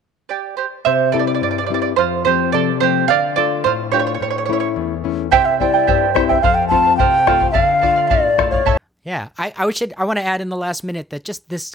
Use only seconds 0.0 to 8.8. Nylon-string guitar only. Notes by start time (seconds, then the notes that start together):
0.86 C3
1.14 G3 C4 E4
1.41 G2
1.70 G3 C4 E4
1.98 F2
2.25 F3 A3 C4
2.54 C3
2.81 F3 A3 C4
3.09 D3
3.37 A3 D4 F4
3.65 A2
3.92 A3 D4 F4
4.20 A2
4.49 A3 C#4 E4
4.76 E2
5.04 A3 C#4 E4
5.33 C3
5.61 G3 C4 E4
5.88 G2
6.15 G3 C4 E4
6.43 F2
6.71 A3 C4 F4
6.99 C3
7.27 A3 C4 F4
7.55 D3
7.83 A3 D4 F4
8.10 A2
8.38 A3 D4 F4
8.65 A2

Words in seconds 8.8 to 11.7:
Yeah, I, I should I want to add in the last minute that just this